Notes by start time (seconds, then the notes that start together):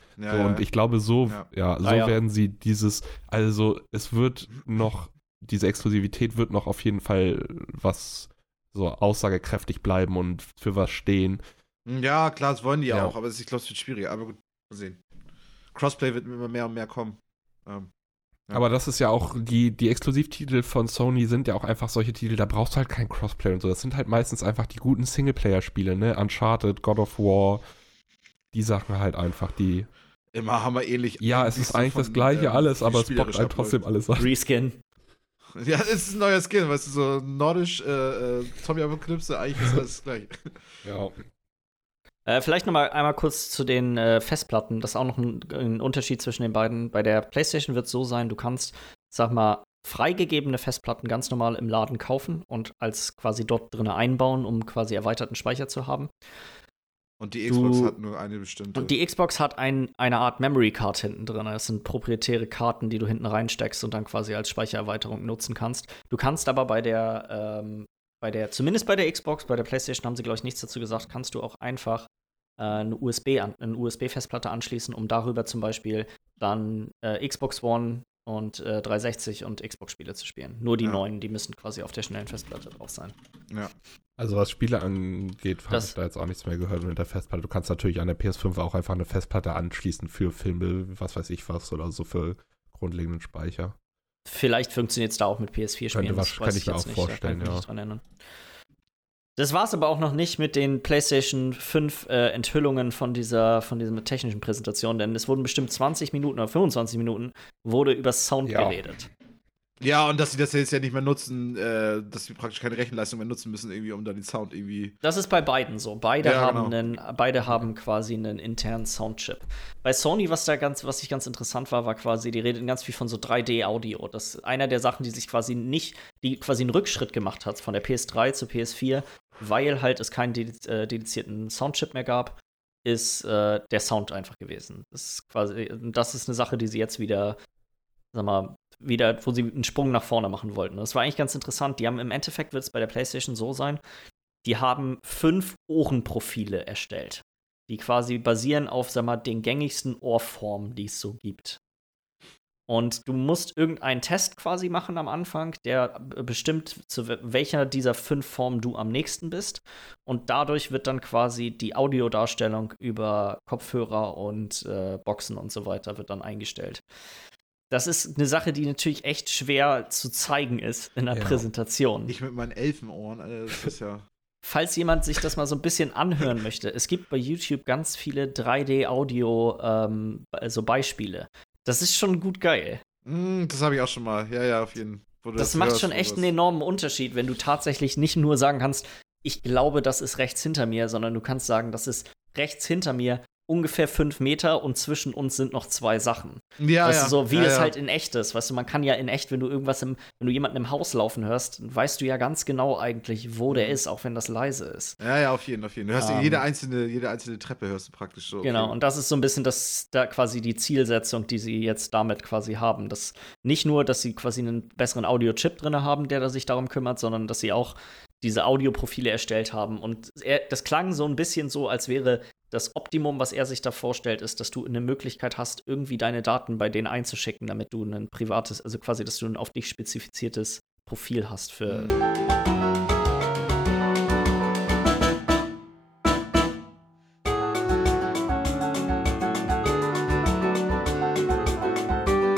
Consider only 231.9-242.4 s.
Already playing: E3 A3 C#4 G4
232.01 A4 C#5 G5
232.14 A3 C#4 E4 G4 A4 C#5 G5, ride
232.28 E3 A4 C#5 G5, kick, cross-stick, ride
232.45 F#2 E3 F#3 A#3 C#4 E4 F#4 A#4 C#5 E5, kick, cross-stick, ride
232.61 F#4 A#4 C#5 E5
232.75 ride
232.88 E3 F#3 A#3 C#4 G#4 A#4 C#5 E5, kick, cross-stick, ride
233.05 C#3 F#4 A#4 C#5 E5, kick, ride
233.20 A#4 C#5 E5, cross-stick
233.34 E3 A#3 C#4, muted cavaquinho stroke, ride
233.48 C#3 F#4 A#4 C#5 E5, kick, cross-stick, ride
233.64 F#3 B3 D4 A4 B4 D5, kick, ride
233.80 A4 B4 D5
233.94 muted cavaquinho stroke, cross-stick, ride
234.08 F#3 B3 D4 A4 B4 D5, kick, ride
234.25 F#3, kick, cross-stick, ride
234.40 B3 D4 A4 B4 D5
234.54 D4 A4 B4 D5, ride
234.68 F#3 B3 D4 A4 B4 D5, kick, cross-stick, ride
234.84 E3 B3 D4 E4 B4 D5 E5, kick, snare
235.00 E3 B3 D4 E4 B4 D5 E5, kick, snare
235.28 E3 B3 D4 E4 B4 D5 E5, kick, snare
236.05 E3 B3 D4 E4 B4 D5 E5, kick, snare
236.34 E3 B3 D4 E4 B4 D5 E5, kick, snare
237.25 A2 F#4 G#4 A4 C#5 F#5, kick, cross-stick, closed hi-hat
237.40 A4 C#5 F#5
237.55 F#4, cross-stick, closed hi-hat
237.68 A2 F#3 C#4 E4 A4 C#5 F#5, kick, closed hi-hat
237.85 A2 E3 F#4 A4 C#5 F#5, kick, cross-stick, closed hi-hat
238.01 F#3 C#4 E4 A4 C#5 F#5
238.15 E4, cross-stick, closed hi-hat
238.28 F#3 A3 C#4 A4 C#5 F#5, kick
238.45 D3 D4 A4 C#5 F#5, kick, cross-stick, closed hi-hat
238.61 A4 C#5 F#5, closed hi-hat
238.74 F#3 A3 C#4, muted cavaquinho stroke, cross-stick, closed hi-hat
238.88 A2 A4 C#5 F#5, kick
239.04 A2, kick, cross-stick, closed hi-hat
239.20 F#3 A3 C#4 A4 C#5 F#5, closed hi-hat
239.35 D4 A4 C#5 F#5, cross-stick, closed hi-hat
239.48 A2 A4 C#5 F#5, kick, closed hi-hat
239.64 D3 A3 B3 D4 F#4 G#4 A4 B4 D5, kick, cross-stick, closed hi-hat
239.81 A4 B4 D5, closed hi-hat
239.92 F#4, cross-stick, closed hi-hat
240.08 D3 A3 B3 F#4 A4 B4 D5, kick, closed hi-hat
240.23 D3 F#3 D4 E4 A4, kick, cross-stick, closed hi-hat
240.27 B4 D5
240.41 A3 B3 F#4 A4 B4 D5
240.51 D4
240.55 muted cavaquinho stroke, cross-stick, closed hi-hat
240.69 A3 C4 F#4 A4 B4 D5, kick
240.84 D3 D4 F#4 A4 C5 F#5, kick, cross-stick, closed hi-hat
241.01 A4 C5 F#5
241.16 A3 C4 F#4, muted cavaquinho stroke, cross-stick, closed hi-hat
241.29 A2 A4 C5 F#5, kick, closed hi-hat
241.39 G#4
241.46 A2 F#4, kick, cross-stick, closed hi-hat
241.57 E4
241.61 A3 C4 F#4 A4 C5 F#5
241.68 F#4
241.75 D4 A4 C5 F#5, cross-stick, closed hi-hat
241.89 G#2 A4 C5 F#5, kick
242.06 G2 G3 B3 D4 G4 B4 D5, kick, cross-stick, closed hi-hat
242.21 G3 B3 D4 G4 B4 D5